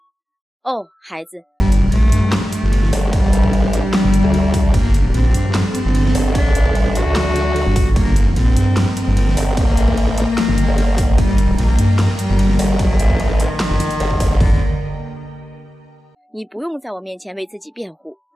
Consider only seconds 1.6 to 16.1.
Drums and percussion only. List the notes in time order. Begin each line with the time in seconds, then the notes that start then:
1.72 closed hi-hat
1.92 ride
2.12 closed hi-hat
2.32 snare, clap, ride
2.53 closed hi-hat
2.73 ride
2.83 snare
2.93 open hi-hat
3.13 kick, ride
3.33 closed hi-hat
3.44 kick
3.53 ride
3.73 closed hi-hat
3.93 snare, clap, ride
4.14 closed hi-hat
4.34 ride
4.54 kick, open hi-hat
4.74 kick, ride
4.94 closed hi-hat
5.14 ride
5.34 closed hi-hat
5.55 snare, clap, ride
5.75 closed hi-hat
5.95 ride
6.05 snare
6.15 open hi-hat
6.35 kick, ride
6.55 closed hi-hat
6.66 kick
6.75 ride
6.95 closed hi-hat
7.16 snare, clap, ride
7.36 snare, closed hi-hat
7.56 ride
7.76 kick, open hi-hat
7.96 kick, ride
8.16 closed hi-hat
8.36 ride
8.57 closed hi-hat
8.77 snare, clap, ride
8.97 closed hi-hat
9.17 ride
9.27 snare
9.37 open hi-hat
9.57 kick, ride
9.77 closed hi-hat
9.88 kick
9.97 ride
10.18 closed hi-hat
10.38 snare, clap, ride
10.58 closed hi-hat
10.78 ride
10.98 kick, open hi-hat
11.18 kick, ride
11.38 closed hi-hat
11.58 ride
11.79 closed hi-hat
11.99 snare, clap, ride
12.19 closed hi-hat
12.39 ride
12.49 snare
12.59 open hi-hat
12.79 kick, ride
12.99 closed hi-hat
13.10 kick
13.20 ride
13.40 closed hi-hat
13.60 snare, clap, ride
13.80 snare, closed hi-hat
13.91 closed hi-hat
14.00 ride
14.11 kick
14.20 kick, open hi-hat
14.40 kick, floor tom, open hi-hat